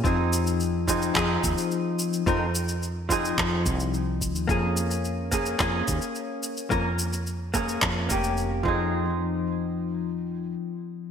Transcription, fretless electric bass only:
X:1
M:4/4
L:1/16
Q:1/4=108
K:Fm
V:1 name="Fretless electric bass" clef=bass
F,,8 F,,2 E,, z4 z | F,,8 F,,2 C,,4- C,, E,, | F,,8 F,,2 E,, z4 z | F,,8 F,,2 F,,,4 F,,2- |
F,,12 z4 |]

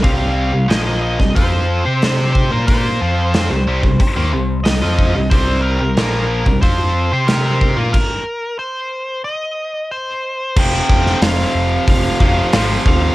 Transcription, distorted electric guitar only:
X:1
M:4/4
L:1/16
Q:1/4=91
K:Cm
V:1 name="Distorted electric guitar" clef=bass
[C,G,C]3 [C,G,] [B,,F,B,]3 [C,G,] [F,CF]3 [CGc]4 [B,FB]- | [B,FB]2 [F,CF]3 [C,G,] [C,G,] [C,G,] z [E,B,] [C,G,]2 [C,G,] [F,CF]2 [C,G,] | [C,G,C]3 [C,G,] [B,,F,B,]3 [C,G,] [F,CF]3 [CGc]4 [B,F] | z16 |
[F,,C,F,]8- [F,,C,F,]2 [F,,C,F,]2 [F,,C,F,]4 |]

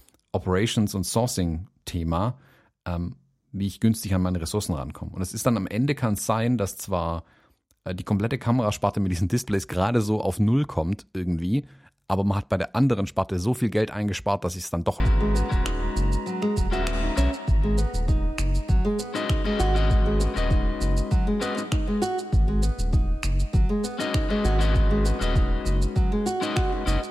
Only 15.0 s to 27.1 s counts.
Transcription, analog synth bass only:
X:1
M:4/4
L:1/16
Q:1/4=99
K:G#m
V:1 name="Analog synth bass" clef=bass
G,,,2 z D,,,2 z F,,, z3 D,,,3 z B,,, z | G,,,2 z D,,,2 z F,,, z G,,, z4 z G,,,2- | G,,,2 z D,,,2 z F,,, z8 z | G,,,2 z D,,,2 z F,,, z G,,, z4 z G,,,2- |
G,,,2 z D,,,2 z F,,, z6 z F,,, z |]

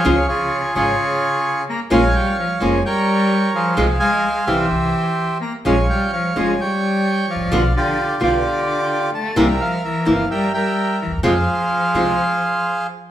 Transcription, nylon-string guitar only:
X:1
M:4/4
L:1/8
Q:1/4=129
K:Fm
V:1 name="Nylon-string guitar" clef=bass
[D,F,A,DF] z2 [D,F,A,DF] z4 | [F,B,DF] z2 [F,B,DF] z4 | [C,F,A,CF] z2 [C,=E,G,C=E] z4 | [F,A,DF] z2 [F,A,DF] z4 |
[=B,,=D,G,=B,F] z2 [B,,D,G,B,F] z4 | [C,=E,B,C=E] z2 [C,E,B,CE] z4 | [C,F,A,CF] z2 [C,F,A,CF] z4 |]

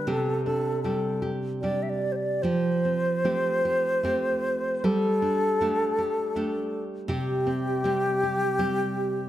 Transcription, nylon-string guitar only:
X:1
M:3/4
L:1/8
Q:1/4=78
K:Cmix
V:1 name="Nylon-string guitar"
[C,G] D [G,DG] G [G,DG]2 | [F,G] C [A,CG] G [A,CG]2 | [G,G] D [A,DG] G [A,DG]2 | [C,G] C [G,CG] G [G,CG]2 |]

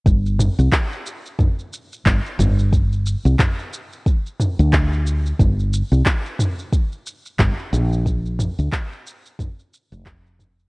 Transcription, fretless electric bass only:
X:1
M:4/4
L:1/16
Q:"Swing 16ths" 1/4=90
K:Gm
V:1 name="Fretless electric bass" clef=bass
G,,,2 z C,, z8 G,,, z G,,,2- | G,,,2 z C,, z6 z D,,4 z | G,,,2 z C,, z8 G,,, z B,,,2- | B,,,2 z D,, z6 z F,,,4 z |]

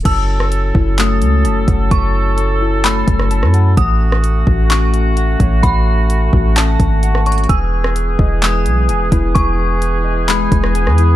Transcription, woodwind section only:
X:1
M:4/4
L:1/8
Q:1/4=129
K:F#dor
V:1 name="Woodwind section"
[F,CEA]8- | [F,CEA]8 | [A,F]8- | [A,F]8 |
[E,B,G]8- | [E,B,G]8 |]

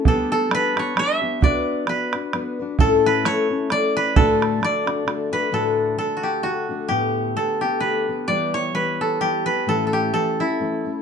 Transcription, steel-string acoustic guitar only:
X:1
M:3/4
L:1/8
Q:"Swing" 1/4=131
K:D
V:1 name="Steel-string acoustic guitar"
[G,B,DG]2 [G,B,DG] [B,DG] [G,B,DG] [B,DG] | [B,DFB]2 [B,DFB] [DFB] [B,DFB] [DFB] | [A,,A,CEA]2 [A,CEA] [CEA] [A,CEA]2 | [D,,A,,D,A,DF]2 [D,A,DF] [D,A,DF] [D,A,DF] [D,A,DF] |
[D,,A,,D,A,DF]2 [D,A,DF]2 [D,A,DF] [D,A,DF] | [D,,A,,D,A,B,G]2 [D,A,B,G] [D,A,B,G] [D,A,B,G] [D,A,B,G] | [E,G,B,G]2 [E,G,B,G]2 [E,G,B,G] [G,B,G] | [A,,E,A,CE]2 [E,A,CE] [A,CE] [E,A,CE] [A,CE] |]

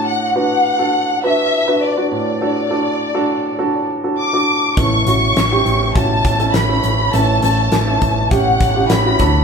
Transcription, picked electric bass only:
X:1
M:4/4
L:1/8
Q:1/4=102
K:Amix
V:1 name="Picked electric bass" clef=bass
z8 | z8 | A,,, A,,, A,,, A,,, A,,, A,,, A,,, A,,, | A,,, A,,, A,,, A,,, A,,, A,,, A,,, D,, |]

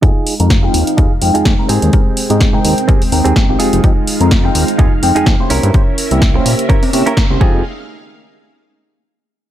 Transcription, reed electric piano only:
X:1
M:4/4
L:1/16
Q:"Swing 16ths" 1/4=126
K:Fm
V:1 name="Reed electric piano"
[A,CEFG] z2 [A,CEFB]2 [A,CEFg]3 [A,CEFG] z [A,CEFg]3 [A,CEGB]3 | [A,CEGB] z2 [A,CEGe]2 [A,CEBg]3 [A,CEGB] z [A,CEBg]3 [A,CEFG]3 | [A,CEFG] z2 [A,CEFB]2 [A,CEFg]3 [A,CEFG] z [A,CEFg]3 [B,D=EGc]3 | [B,D=EGc] z2 [B,DEG=e]2 [B,DEGc]3 [B,DEGc] z [B,DEGd] [B,DEGd] z [B,DEGc] [A,C_EFG]2 |
z16 |]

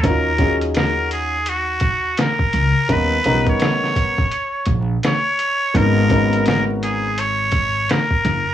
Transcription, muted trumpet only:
X:1
M:4/4
L:1/16
Q:"Swing 16ths" 1/4=84
K:Ebm
V:1 name="Muted trumpet"
B4 B2 A2 G4 B4 | c3 d6- d z2 d4 | B4 B2 A2 d4 B4 |]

